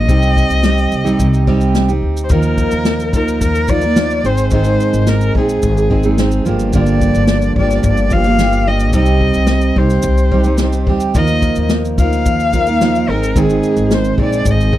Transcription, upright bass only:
0.09 C2
0.50 C2
0.92 C2
1.20 C2
2.02 D2
2.30 D#2
2.73 D#2
3.13 D2
3.41 D#2
4.24 G#1
4.93 G#1
5.35 A#1
5.63 G#1
6.46 G1
7.16 G1
7.56 G1
7.84 G1
8.94 C2
9.35 C2
9.76 C2
10.03 C2
10.87 D2
11.15 D#2
11.57 D#2
11.98 D2
12.26 D#2
13.08 G#1
13.77 G#1
14.18 A#1
14.45 G#1

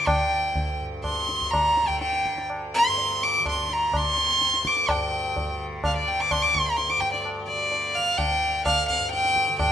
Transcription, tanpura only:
Already playing: D2 G2 D3
0.27 D2
0.79 G2
1.31 D3
1.83 D3
2.35 D2
2.87 G2
3.39 D3
3.91 D3
4.42 D2
4.93 G2
5.44 D3
5.95 D3
6.45 D2
6.96 G2
7.46 D3
7.97 D3
8.48 D2
8.97 G2
9.48 D3
9.59 G2

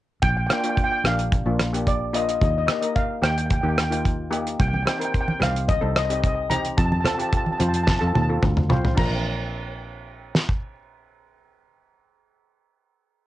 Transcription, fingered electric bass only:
0.22 A#1
1.04 A#1
1.46 A#1
2.41 D#2
3.22 D#2
3.63 D#2
4.60 C2
5.41 C2
5.82 C2
6.78 F2
7.61 F2
8.02 F2
8.16 D#2
8.43 D2
8.69 C2
8.97 A#1

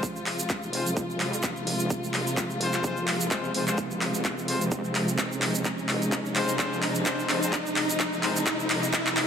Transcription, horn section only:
0.73 G#3 C4 F4 C5
2.61 G#3 C4 F4 C5
2.84 G#3 C4 F4 C5
3.31 G#3 C4 F4 C5
3.54 G#3 C4 F4 C5
3.68 G#3 C4 F4 C5
4.48 G#3 C4 F4 C5
6.36 G#3 C4 F4 C5
6.59 G#3 C4 F4 C5
7.06 G#3 C4 F4 C5
7.29 G#3 C4 F4 C5
7.43 G#3 C4 F4 C5
8.23 G#3 C4 F4 C5

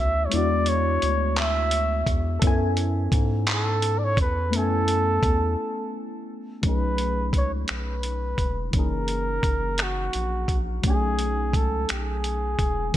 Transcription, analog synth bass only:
Already playing: D2
0.34 E2
1.03 D2
2.07 E2
2.43 F#2
3.13 G#2
4.18 E2
4.54 F#2
5.23 E2
6.64 B1
7.34 C#2
7.71 B1
8.39 E1
8.74 F#1
9.44 F#1
10.15 A#1
10.49 A#1
10.85 B1
11.54 C#2
11.91 B1
12.59 E1

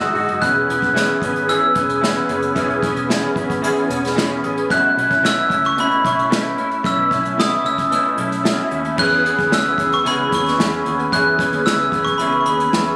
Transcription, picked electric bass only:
0.15 G#1
0.28 F#1
0.42 E1
0.69 E1
1.22 G#1
1.76 E1
2.29 F#1
2.56 E1
2.83 E1
3.36 G#1
3.90 E1
4.44 A1
4.70 B1
4.97 B1
5.50 C#2
6.05 B1
6.57 A1
6.84 B1
7.11 B1
7.64 C#2
8.18 B1
8.72 D#2
8.98 E2
9.39 D#2
9.52 C#2
9.78 E2
10.06 C#2
10.32 D#2
10.59 E2
10.86 D#2
11.12 E2
11.52 D#2
11.66 C#2
11.92 E2
12.19 C#2
12.47 D#2
12.74 E2

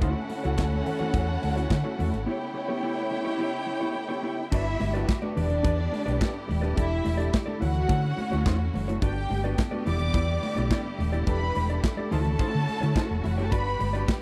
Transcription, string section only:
Already playing: A3 E4
0.01 D3 C#4 F#4
2.27 C#3 B3 G4
4.52 D3 G3 B3 F#4 G4
5.37 B3 E4 G4
6.78 D3 G3 A3
7.62 D3 C#4 F#4
9.02 G3 B3 D4 G4
9.87 E4
11.27 A3
12.12 C#4 F#4
13.52 G3 B3 G4

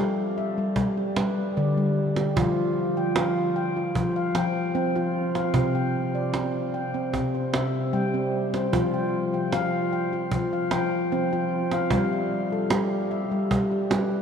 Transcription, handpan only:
Already playing: G3 A4
0.00 G4
0.38 E5
0.58 G3
0.77 G3
0.97 G4
1.17 G3 B4
1.57 D3 D5
1.77 G3
2.18 G4
2.36 F3 F4
2.97 G5
3.16 F4 F5
3.56 G5
3.76 F4
3.96 F3
4.16 F5
4.35 F3 G5
4.75 C4 G5
4.95 F4 G5
5.35 F5
5.54 C3 C4
5.75 G5
6.15 D5
6.34 C4
6.74 G5
6.94 C4
7.13 C3
7.35 C5
7.53 C3 E5
7.93 G3 G5
8.14 C4
8.54 C5
8.73 F3 F4
8.94 G5
9.34 G5
9.53 F4 F5
9.93 G5
10.13 F4
10.32 F3
10.53 F5
10.72 F3 G5
11.12 C4 G5
11.33 F4 G5
11.73 F5
11.92 G3
12.13 E5
12.52 A4
12.71 G3 G4
13.11 E5
13.31 G3
13.51 G3
13.71 G4
13.90 G3 B4

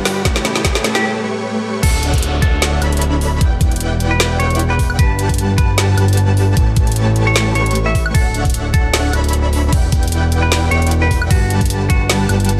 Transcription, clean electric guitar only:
0.95 G4
1.83 A4
2.42 A4
4.11 B4
4.39 C#5
4.70 B4
4.99 B4
5.58 B4
7.27 C#5
7.55 C#5
7.86 E5
8.14 A4
8.74 A4
10.42 B4
10.71 C#5
11.02 B4
11.31 F#4
11.90 F#4

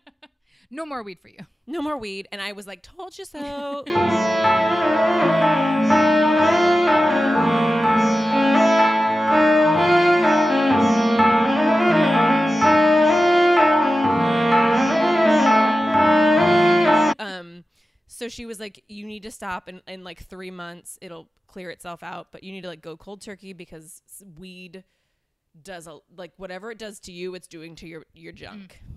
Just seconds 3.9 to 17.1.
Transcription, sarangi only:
3.98 F4
4.09 E4
4.70 F4
4.83 D#4
4.94 E4
5.07 F4
5.19 C#4
5.29 E4
5.41 D#4
5.54 C#4
5.89 D#4
6.38 F4
6.87 D#4
7.10 C#4
7.34 A#3
8.32 C#4
8.55 E4
9.31 D#4
9.77 F4
10.24 D#4
10.49 C#4
10.72 A#3
11.45 C#4
11.57 D#4
11.68 E4
11.79 F4
11.92 D#4
12.04 C#4
12.16 A#3
12.29 C#4
12.65 D#4
13.10 F4
13.59 D#4
13.82 C#4
13.99 C#4
14.06 A#3
14.77 C#4
14.91 E4
15.03 F4
15.15 E4
15.26 D#4
15.40 C#4
15.49 A3
15.62 C#4
15.87 E4
15.94 D#4
16.38 F4
16.85 D#4
17.09 C#4

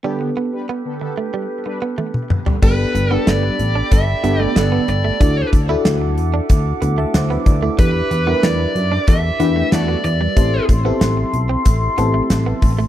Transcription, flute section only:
0.04 G4 A4 B4
2.63 A4 D5 G5 B5
5.20 E5 F#5 D6
7.79 B4
10.37 A4 C6

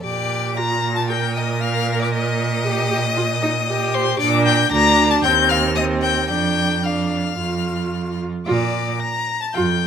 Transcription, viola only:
0.04 G4
0.57 F4
1.10 A#4
2.65 G4
2.90 G4
3.17 F4
3.42 D#4
3.68 G4
4.20 D4
4.72 D4
5.24 C4
5.76 C4
6.29 D4
6.85 D4
7.39 F4
8.46 F4
9.54 F4

